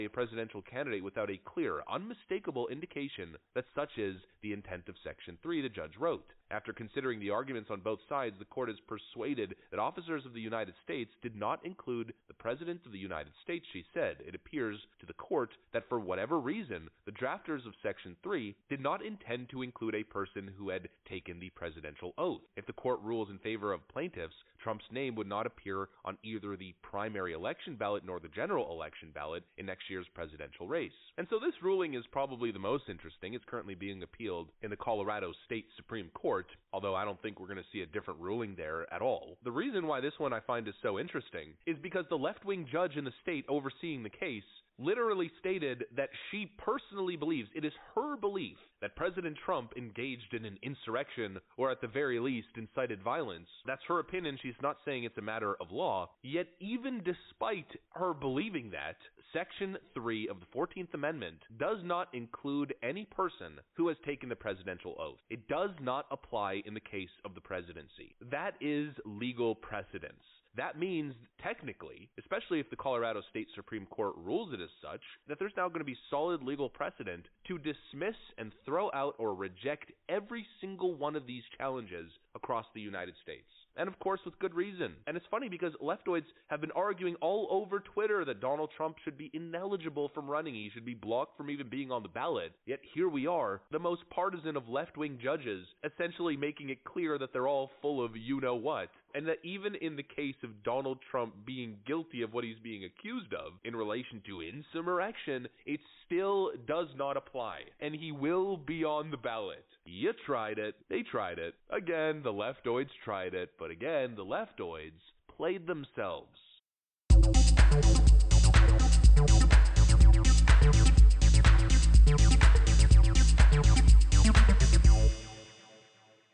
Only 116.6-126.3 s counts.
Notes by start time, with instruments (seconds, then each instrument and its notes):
117.10 acid bass A2, kick, closed hi-hat, shaker
117.23 acid bass A2, shaker
117.34 analog synth bass A1, acid bass C4, open hi-hat
117.47 closed hi-hat, shaker
117.58 kick, clap, closed hi-hat, shaker
117.71 acid bass D3, shaker
117.83 analog synth bass A1, acid bass A2, open hi-hat
117.95 analog synth bass A1, acid bass C4, closed hi-hat, shaker
118.07 kick, closed hi-hat, shaker
118.20 shaker
118.31 analog synth bass A1, acid bass A2, open hi-hat
118.44 acid bass A2, closed hi-hat, shaker
118.55 acid bass A2, kick, clap, closed hi-hat, shaker
118.68 acid bass A2, kick, cross-stick, shaker
118.79 analog synth bass A1, acid bass C4, open hi-hat
118.92 closed hi-hat, shaker
119.04 kick, closed hi-hat, shaker
119.16 acid bass D3, shaker
119.28 analog synth bass A1, acid bass A2, open hi-hat
119.40 acid bass C4, closed hi-hat, shaker
119.52 kick, clap, closed hi-hat, shaker
119.65 shaker
119.76 analog synth bass A1, acid bass A2, open hi-hat
119.89 analog synth bass A1, acid bass A2, closed hi-hat, shaker
120.00 acid bass A2, kick, closed hi-hat, shaker
120.13 acid bass A2, shaker
120.25 analog synth bass A1, acid bass C4, open hi-hat
120.37 closed hi-hat, shaker
120.49 kick, clap, closed hi-hat, shaker
120.61 acid bass D3, kick, cross-stick, shaker
120.73 analog synth bass A1, acid bass A2, open hi-hat
120.86 acid bass C4, closed hi-hat, shaker
120.97 kick, closed hi-hat, shaker
121.10 shaker
121.21 analog synth bass A1, acid bass A2, open hi-hat
121.34 acid bass A2, closed hi-hat, shaker
121.45 acid bass A2, kick, clap, closed hi-hat, shaker
121.58 acid bass A2, shaker
121.70 analog synth bass A1, acid bass C4, open hi-hat
121.82 analog synth bass A1, closed hi-hat, shaker
121.94 kick, closed hi-hat, shaker
122.07 acid bass D3, shaker
122.18 analog synth bass A1, acid bass A2, open hi-hat
122.31 acid bass C4, closed hi-hat, shaker
122.42 kick, clap, closed hi-hat, shaker
122.55 kick, cross-stick, shaker
122.67 analog synth bass A1, acid bass A2, open hi-hat
122.79 acid bass A2, closed hi-hat, shaker
122.91 acid bass A2, kick, closed hi-hat, shaker
123.03 acid bass A2, shaker
123.15 analog synth bass A1, acid bass C4, open hi-hat
123.28 closed hi-hat, shaker
123.39 kick, clap, closed hi-hat, shaker
123.52 acid bass D3, shaker
123.63 analog synth bass A1, acid bass A2, open hi-hat
123.76 analog synth bass A1, acid bass C4, closed hi-hat, shaker
123.88 kick, closed hi-hat, shaker
124.01 shaker
124.12 analog synth bass A1, acid bass G2, open hi-hat
124.24 acid bass A3, closed hi-hat, shaker
124.36 acid bass A3, kick, clap, closed hi-hat, shaker
124.48 acid bass G3, kick, cross-stick, shaker
124.60 analog synth bass A1, acid bass C3, open hi-hat
124.73 acid bass A2, closed hi-hat, shaker
124.84 analog synth bass A1, acid bass A2, kick, crash